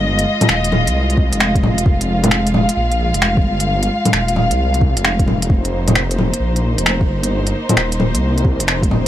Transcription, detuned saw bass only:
X:1
M:4/4
L:1/16
Q:"Swing 16ths" 1/4=132
K:Fm
V:1 name="Detuned saw bass" clef=bass
G,,,2 z2 E,,,3 C,,4 F,,,4- F,,, | F,,,6- F,,, z B,,,3 F,,,3 G,,,2- | G,,,2 z2 E,,,3 C,,4 F,,, F,,,4 | F,,,6- F,,, z B,,,3 F,,,3 G,,,2- |
G,,,2 z2 E,,,3 C,,4 F,,,4- F,,, |]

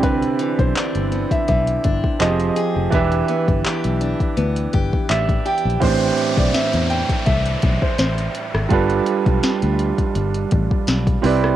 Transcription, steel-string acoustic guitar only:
X:1
M:4/4
L:1/8
Q:"Swing 16ths" 1/4=83
K:Am
V:1 name="Steel-string acoustic guitar"
C, E, D B, E, D F, _A | E, B, G D B, G D G | z8 | z8 |]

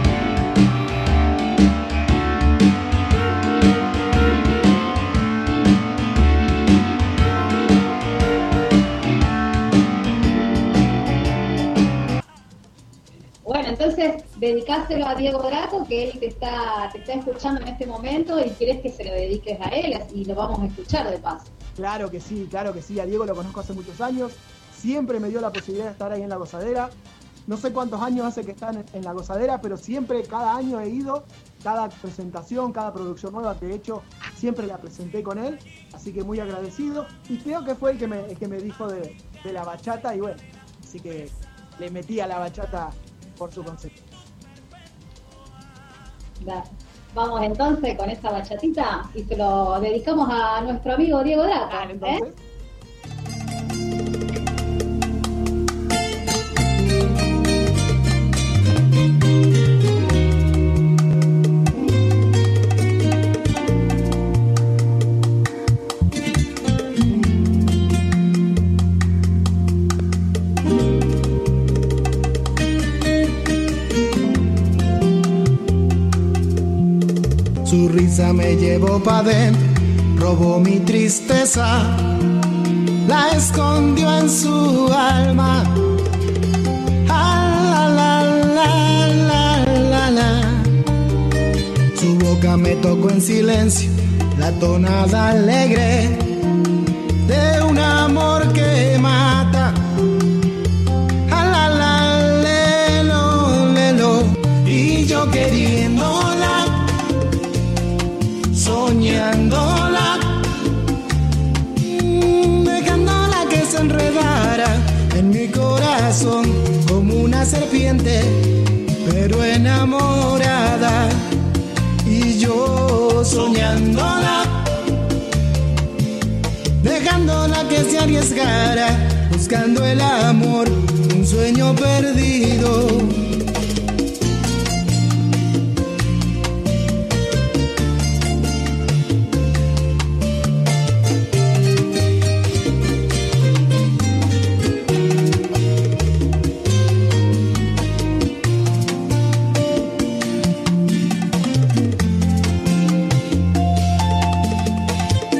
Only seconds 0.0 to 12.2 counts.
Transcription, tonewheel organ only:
X:1
M:4/4
L:1/8
Q:"Swing" 1/4=118
K:Ddor
V:1 name="Tonewheel organ"
[A,B,DFG] z4 [A,B,DFG] z2 | [A,CDE^F] z4 [A,CDEF] z2 | [_A,B,^C_EF] [=A,=CD=E^F]2 z2 [A,CDEA] z2 | [A,CDE^F]3 z2 [A,CDEF] z2 |
z3 [A,CDE^F] z4 | [G,DFA]4- [G,DFA] z3 |]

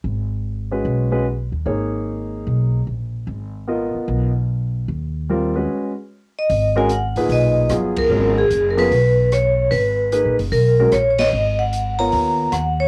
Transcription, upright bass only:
X:1
M:4/4
L:1/8
Q:"Swing" 1/4=149
K:G#dor
V:1 name="Upright bass" clef=bass
G,,,4 B,,,3 D,, | G,,,4 B,,,2 A,,,2 | G,,,3 z B,,,4 | D,,4 z4 |
G,,,3 D,, B,,,2 =G,,,2 | G,,,2 F,,,2 B,,,4 | G,,,2- (3G,,, A,,, F,,, B,,,2 A,,,2 | G,,,4 D,,2 D,,2 |]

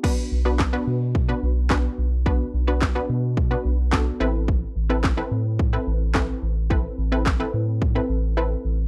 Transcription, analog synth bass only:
X:1
M:4/4
L:1/8
Q:1/4=108
K:Bphr
V:1 name="Analog synth bass" clef=bass
z B,,,2 B,,2 B,,,2 B,,,- | B,,, B,,,2 B,,2 B,,,2 A,,,- | A,,, A,,,2 A,,2 A,,,2 A,,,- | A,,, A,,,2 A,,2 A,,,2 A,,, |]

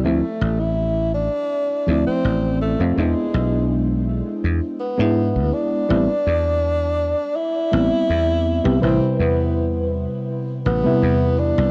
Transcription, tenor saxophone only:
X:1
M:4/4
L:1/16
Q:1/4=82
K:Am
V:1 name="Tenor saxophone"
A,3 E3 D4- D C3 A,2 | ^G,6 z4 B,4 D2- | D8 E8 | C2 B,4 z4 B,4 D2 |]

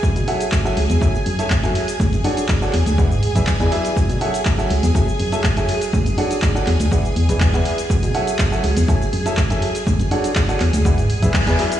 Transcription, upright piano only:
X:1
M:4/4
L:1/16
Q:1/4=122
K:F#m
V:1 name="Upright piano"
z2 [F,FAcef] z2 [F,FAcef] z2 [F,FAceg] z2 [F,FAcea] z [F,FAceg] z2 | z2 [D,FAcdf] z2 [FAcdf] z2 [E,EGBdf] z2 [E,EGBde] z [E,EGBdg] [F,EGBde] z | z2 [F,FAcef] z2 [F,FAcef] z2 [F,FAceg] z2 [F,FAcea] z [F,FAceg] z2 | z2 [D,FAcdf] z2 [FAcdf] z2 [E,EGBdf] z2 [E,EGBdg] z [E,EGBdf] z2 |
z2 [F,FAcef] z2 [F,FAcef] z2 [F,FAceg] z2 [F,FAcea] z [F,FAceg] z2 | z2 [D,FAcdf] z2 [FAcdf] z2 [E,EGBdf] z2 [E,EGBde] z [E,EGBdg] [F,EGBde] z |]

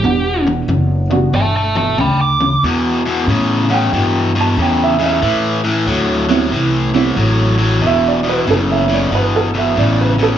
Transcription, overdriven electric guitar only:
X:1
M:4/4
L:1/8
Q:"Swing" 1/4=92
K:Em
V:1 name="Overdriven electric guitar" clef=bass
[E,,B,,] [E,,B,,] [E,,^C,] [E,,C,] [E,,B,,] [E,,B,,] [E,,C,] [E,,C,] | [E,,B,,] [E,,B,,] [E,,^C,] [E,,C,] [E,,B,,] [E,,B,,] [E,,C,] [E,,C,] | [A,,E,] [A,,E,] [A,,F,] [A,,F,] [A,,E,] [A,,E,] [A,,F,] [A,,F,] | [E,,B,,] [E,,B,,] [E,,^C,] [E,,C,] [E,,B,,] [E,,B,,] [E,,C,] [E,,C,] |]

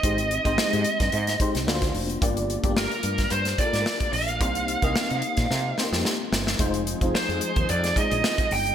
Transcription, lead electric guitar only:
X:1
M:4/4
L:1/8
Q:"Swing 16ths" 1/4=110
K:Cm
V:1 name="Lead electric guitar"
e4- e z3 | z2 B2 c d2 f- | f4- f z3 | z2 c2 d e2 g |]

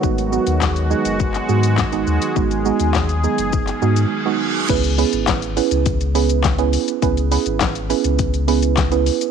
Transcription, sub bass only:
X:1
M:4/4
L:1/16
Q:1/4=103
K:C#m
V:1 name="Sub bass" clef=bass
G,,,3 D,,4 F,,,3 G,,3 G,,, D,, z | G,,,3 D,,4 F,,,3 G,,2 z4 | C,,3 G,,,4 C,,8- C,, | C,,3 G,,,4 C,,8- C,, |]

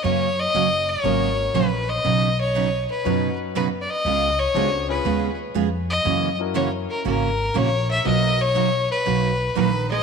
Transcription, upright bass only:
X:1
M:4/4
L:1/8
Q:"Swing" 1/4=120
K:B
V:1 name="Upright bass" clef=bass
F,,2 F,,,2 G,,,2 A,,,2 | B,,,4 F,,4 | C,,2 C,,2 D,,2 ^E,,2 | F,,4 G,,,2 A,,,2 |
B,,,4 B,,,2 A,,,2 |]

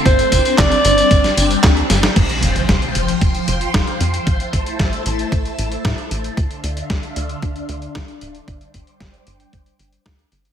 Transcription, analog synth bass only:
X:1
M:4/4
L:1/8
Q:1/4=114
K:F
V:1 name="Analog synth bass" clef=bass
G,,, G,,, G,,, G,,, G,,, G,,, D,, G,,, | F,,, F,,, F,,, F,,, F,,, F,,, F,,, F,, | A,,, A,,, A,,, A,,, A,,, A,,, A,, A,,, | D,, D,, D,, D,, D,, D,, D,, D,,, |
G,,, G,,, G,,, G,,, G,,, G,,, D,, G,,, |]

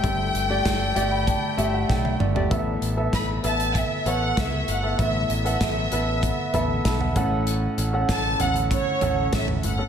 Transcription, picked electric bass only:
X:1
M:4/4
L:1/16
Q:1/4=97
K:Amix
V:1 name="Picked electric bass" clef=bass
G,,,2 G,,,2 G,,,2 G,,,3 z G,,,2 B,,,2 G,,,2 | A,,,2 A,,,2 A,,,2 A,,,3 z A,,,2 C,,2 G,,,2 | A,,,2 A,,,2 A,,,2 A,,,3 z A,,,2 B,,,2 A,,,2- | A,,,2 A,,,2 A,,,2 A,,,3 z A,,,2 A,,,2 G,,,2 |]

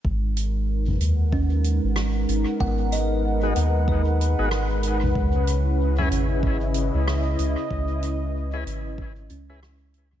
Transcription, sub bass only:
X:1
M:4/4
L:1/16
Q:"Swing 16ths" 1/4=94
K:G#m
V:1 name="Sub bass" clef=bass
G,,,6 D,,4- D,, G,,,3 G,,, z | G,,,6 D,,4- D,, G,,,4 B,,, | C,,6 G,,,4- G,,, C,,3 C,, z | C,,6 G,,,4 C,,6 |]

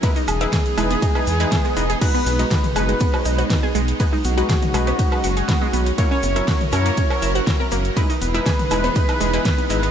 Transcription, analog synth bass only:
X:1
M:4/4
L:1/8
Q:1/4=121
K:B
V:1 name="Analog synth bass" clef=bass
z E,,, z E,,, z E,, z E,,, | z B,,, z F,,, z B,,, z B,,, | z B,,, z B,,, z F,,, z B,,, | z F,,, z F,, z F,,, z F,,, |
z E,,, z E,,, z E,,, z G,,, |]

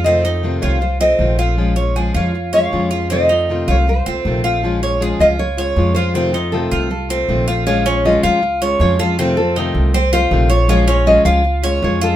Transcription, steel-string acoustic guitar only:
X:1
M:4/4
L:1/8
Q:1/4=158
K:Bbm
V:1 name="Steel-string acoustic guitar"
[C,E,=A,CF] [A,CF] [C,E,A,CF]2 z [A,CF] [C,E,A,CF] [A,CF] | [F,A,DF] [A,DF] [F,A,DF]2 z [A,DF] [F,A,DF] [A,F] | [C,E,=A,CF] [A,CF] [C,E,A,CF]2 z [A,CF] [C,E,A,CF] [A,CF] | [F,A,DF] [A,DF] [F,A,DF]2 z [A,DF] [F,A,DF] [A,DF] |
[C,E,=A,CF] [A,CF] [C,E,A,CF]2 z [A,CF] [C,E,A,CF] [A,CF] | [F,A,DF] [A,DF] [F,A,DF]2 z [A,DF] [F,A,DF] [A,DF] | [C,E,=A,CF] [A,F] [C,E,A,CF]2 z [A,CF] [C,E,A,CF] [A,CF] | [F,A,DF] [A,DF] [F,A,DF]2 z [A,DF] [F,A,DF] [A,DF] |]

